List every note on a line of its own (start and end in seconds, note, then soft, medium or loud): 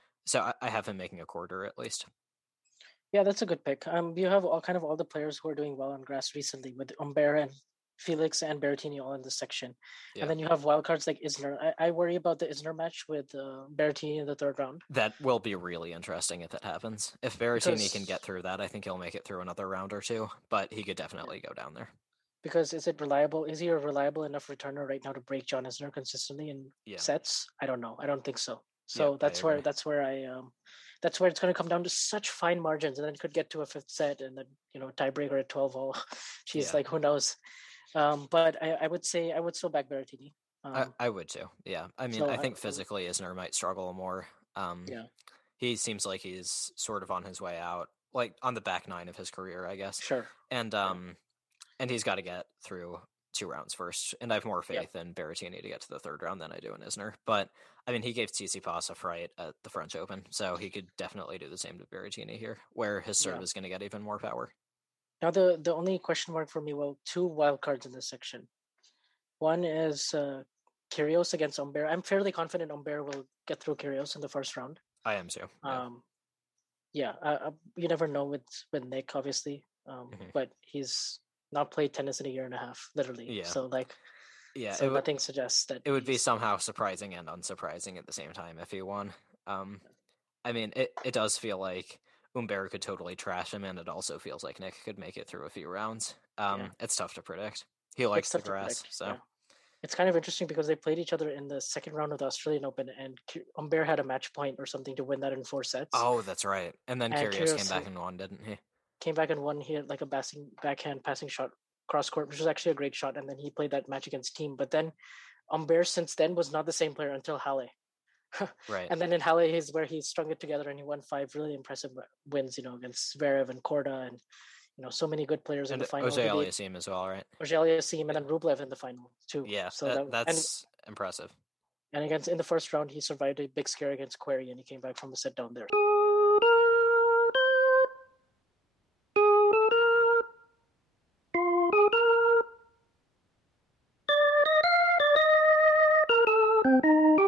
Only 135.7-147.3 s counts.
135.73 136.38 G#4 medium
136.42 137.29 A#4 medium
137.35 137.85 C5 medium
139.16 139.51 G#4 medium
139.53 139.68 A4 medium
139.71 140.21 A#4 medium
141.34 141.70 F4 medium
141.73 141.88 G#4 medium
141.93 142.41 A#4 medium
144.09 144.44 D5 medium
144.46 144.61 D#5 medium
144.63 144.98 F5 loud
145.00 145.15 D5 medium
145.16 146.04 D#5 loud
146.09 146.25 A#4 medium
146.27 146.62 A4 medium
146.65 146.80 C4 medium
146.83 147.18 D#4 medium
147.18 147.28 G4 medium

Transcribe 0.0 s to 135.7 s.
So I, I have him making a quarter at least. Yeah, that's a good pick. Um, you have all kind of all the players who are doing well on grass recently with Humbert and Felix and Berrettini all in this section. Yeah. And then you have wildcards like Isner. I, I, worry about the Isner match with uh, Berrettini in the third round. That will be really interesting if it happens. If Berrettini because, can get through that, I think he'll make it through another round or two, but he could definitely yeah. go down there. Because is it reliable? Is he a reliable enough returner right now to break John Isner consistently in yeah. sets? I don't know. I don't think so. So that's where that's where I um that's where it's going to come down to such fine margins, and then it could get to a fifth set, and then you know tiebreaker at twelve all. She's like, who knows? Um, but I, I, would say I would still back Berrettini. Um, I, I, would too. Yeah, I mean, so I think I, physically Isner might struggle more. Um, yeah, he seems like he's sort of on his way out, like on the back nine of his career, I guess. Sure. And um, and he's got to get through two rounds first, and I have more faith yeah. in Berrettini to get to the third round than I do in Isner. But I mean, he gave Tsitsipas a fright at the French Open, so he could definitely do the same to Berrettini here, where his serve yeah. is going to get even more power. Now, the the only question mark for me, well, two wild cards in this section. One is uh, Kyrgios against Humbert. I'm fairly confident Humbert will get through Kyrgios in the first round. I am too. Yeah. Um, yeah, uh, you never know with with Nick, obviously, um, mm-hmm. but he's not played tennis in a year and a half, literally. Yeah. So like, yeah, so nothing suggests that it would be somehow surprising and unsurprising at the same time if he won. Um, I mean, it it does feel like Humbert could totally trash him, and it also feels like Nick could make it through a few rounds. Um, yeah. It's tough to predict. He likes the grass, so. Yeah. It's kind of interesting because they played each other in the second round of the Australian Open, and Humbert had a match point or something to win that in four sets. Oh, that's right. And then and Kyrgios came back and won, didn't he? Came back and won. He had like a passing backhand passing shot cross court, which was actually a great shot. And then he played that match against Thiem. But then Humbert since then was not the same player until Halle. Right. And then in Halle, he's where he strung it together and he won five really impressive wins, you know, against Zverev and Korda and you know so many good players and in the final. Auger-Aliassime as well, right? Auger-Aliassime and then Rublev in the final too. Yeah, so that, that, that's and, impressive. And against in the first round, he survived a big scare against Querrey and he came back from the set down there.